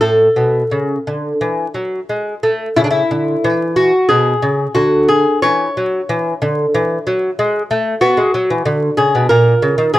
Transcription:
0.01 0.27 A2 medium
0.01 2.04 A4 medium
0.36 0.62 B2 medium
0.71 0.97 C#3 medium
1.07 1.32 D3 medium
1.41 1.65 E3 medium
1.74 1.99 F#3 medium
2.09 2.34 G#3 medium
2.43 2.67 A3 medium
2.76 3.01 C#3 medium
2.76 2.84 E4 loud
2.84 2.90 D4 medium
2.91 3.73 E4 medium
3.11 3.35 D3 medium
3.44 3.91 E3 medium
3.76 4.08 F#4 medium
4.09 4.33 B2 medium
4.09 4.72 G#4 loud
4.42 4.66 C#3 medium
4.75 5.24 D3 medium
4.75 5.07 F#4 medium
5.08 5.42 G#4 loud
5.42 5.67 E3 medium
5.42 7.82 C#5 loud
5.77 6.00 F#3 medium
6.09 6.33 E3 medium
6.42 6.65 D3 medium
6.74 6.97 E3 medium
7.07 7.29 F#3 medium
7.39 7.62 G#3 medium
7.71 7.94 A3 medium
8.01 8.17 B3 medium
8.01 8.94 F#4 loud
8.17 8.33 G#3 medium
8.34 8.49 F#3 medium
8.50 8.65 E3 medium
8.65 8.89 D3 medium
8.97 9.13 C#3 medium
8.97 9.28 G#4 medium
9.15 9.30 B2 medium
9.29 9.53 A#2 medium
9.29 9.91 A#4 loud
9.62 9.77 C#3 medium
9.78 9.93 D#3 medium
9.94 9.98 E3 medium
9.94 9.98 G#4 loud

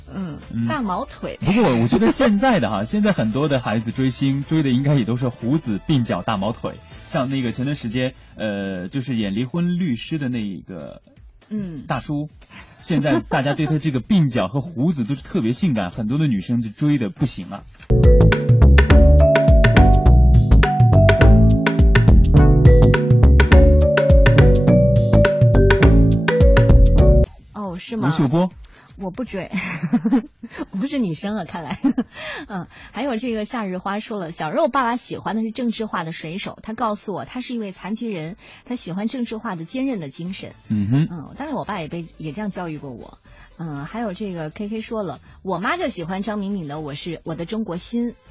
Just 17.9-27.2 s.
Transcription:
17.90 18.08 B1 loud
17.90 18.87 D3 medium
17.90 18.88 A3 medium
17.90 18.88 B3 medium
17.90 18.89 F#4 medium
17.90 18.06 A4 loud
18.03 18.94 B4 loud
18.03 kick loud
18.03 shaker soft
18.20 18.29 A1 medium
18.20 shaker medium
18.32 finger snap medium
18.32 cross-stick medium
18.32 shaker medium
18.49 mid tom loud
18.61 18.82 C#2 loud
18.61 shaker soft
18.78 finger snap medium
18.78 cross-stick loud
18.78 shaker medium
18.89 19.23 D2 loud
18.89 19.73 D3 medium
18.89 19.77 A3 medium
18.89 19.77 C#4 medium
18.89 19.78 F#4 medium
18.89 19.21 D5 loud
18.89 finger snap medium
18.89 kick loud
18.89 cross-stick loud
18.89 shaker medium
19.19 19.79 E5 loud
19.19 shaker medium
19.35 finger snap medium
19.35 cross-stick medium
19.35 shaker medium
19.48 kick medium
19.48 shaker medium
19.64 finger snap medium
19.64 cross-stick medium
19.64 mid tom medium
19.74 19.98 G1 loud
19.74 21.17 D3 medium
19.74 21.18 G3 medium
19.74 21.19 B3 medium
19.74 20.63 F#5 loud
19.74 finger snap medium
19.74 kick loud
19.74 cross-stick loud
19.74 shaker soft
19.80 21.20 F#4 medium
19.94 shaker medium
20.06 20.39 B1 loud
20.06 shaker medium
20.34 mid tom medium
20.34 open hi-hat soft
20.34 shaker soft
20.51 20.60 A1 loud
20.51 shaker medium
20.63 20.77 F#5 loud
20.63 finger snap medium
20.63 cross-stick medium
20.63 shaker medium
20.80 mid tom loud
20.92 21.13 G1 loud
20.92 21.47 E5 medium
20.92 shaker soft
21.09 finger snap medium
21.09 cross-stick loud
21.09 shaker medium
21.19 21.54 A1 loud
21.19 22.33 E3 medium
21.19 22.34 A3 medium
21.19 22.35 C#4 medium
21.19 finger snap medium
21.19 kick loud
21.19 cross-stick loud
21.19 shaker medium
21.24 22.36 G4 medium
21.50 shaker medium
21.66 finger snap medium
21.66 cross-stick medium
21.66 shaker medium
21.79 kick medium
21.79 shaker medium
21.95 finger snap medium
21.95 cross-stick medium
21.95 mid tom medium
22.08 22.38 E1 medium
22.08 kick loud
22.08 shaker soft
22.24 shaker medium
22.34 22.69 B1 loud
22.34 23.48 D3 medium
22.34 23.49 A3 medium
22.34 23.50 B3 medium
22.34 kick medium
22.34 shaker medium
22.39 23.51 F#4 medium
22.65 23.55 B4 loud
22.65 kick loud
22.65 mid tom medium
22.65 open hi-hat soft
22.65 shaker soft
22.82 22.91 A1 medium
22.82 shaker medium
22.94 finger snap medium
22.94 cross-stick medium
22.94 shaker medium
23.10 mid tom loud
23.23 23.44 C#2 loud
23.23 shaker soft
23.40 finger snap medium
23.40 cross-stick loud
23.40 shaker medium
23.51 23.85 D2 loud
23.51 24.35 D3 medium
23.51 24.38 A3 medium
23.51 24.39 C#4 medium
23.51 24.39 F#4 medium
23.51 23.82 C#5 loud
23.51 finger snap medium
23.51 kick loud
23.51 cross-stick loud
23.51 shaker medium
23.81 23.99 D5 loud
23.81 shaker medium
23.97 24.40 C#5 loud
23.97 finger snap medium
23.97 cross-stick medium
23.97 shaker medium
24.10 kick loud
24.10 shaker medium
24.26 finger snap medium
24.26 cross-stick medium
24.26 mid tom medium
24.36 24.59 G1 loud
24.36 25.79 D3 medium
24.36 25.79 G3 medium
24.36 25.80 B3 medium
24.36 24.69 B4 loud
24.36 finger snap medium
24.36 kick loud
24.36 cross-stick loud
24.36 shaker soft
24.41 25.81 F#4 medium
24.55 shaker medium
24.67 25.00 B1 loud
24.67 25.13 D5 loud
24.67 shaker medium
24.96 mid tom medium
24.96 open hi-hat soft
24.96 shaker soft
25.13 25.22 A1 loud
25.13 25.56 D5 loud
25.13 shaker medium
25.25 finger snap medium
25.25 cross-stick medium
25.25 shaker medium
25.41 mid tom loud
25.54 25.75 G1 loud
25.54 26.31 G4 medium
25.54 shaker soft
25.70 finger snap medium
25.70 cross-stick loud
25.70 shaker medium
25.80 26.16 A1 loud
25.80 26.95 E3 medium
25.80 26.95 A3 medium
25.80 26.96 C#4 medium
25.80 finger snap medium
25.80 kick loud
25.80 cross-stick loud
25.80 shaker medium
25.85 26.97 G4 medium
26.12 shaker medium
26.28 26.41 B4 medium
26.28 finger snap medium
26.28 cross-stick medium
26.28 shaker medium
26.40 27.00 C#5 loud
26.40 kick medium
26.40 shaker medium
26.57 finger snap medium
26.57 cross-stick medium
26.57 mid tom medium
26.69 27.00 E1 medium
26.69 kick medium
26.69 shaker soft
26.86 shaker medium
26.96 27.24 B1 loud
26.96 27.24 D3 medium
26.96 27.24 A3 medium
26.96 27.24 B3 medium
26.96 27.24 D5 medium
26.96 kick medium
26.96 shaker medium
27.01 27.24 F#4 medium

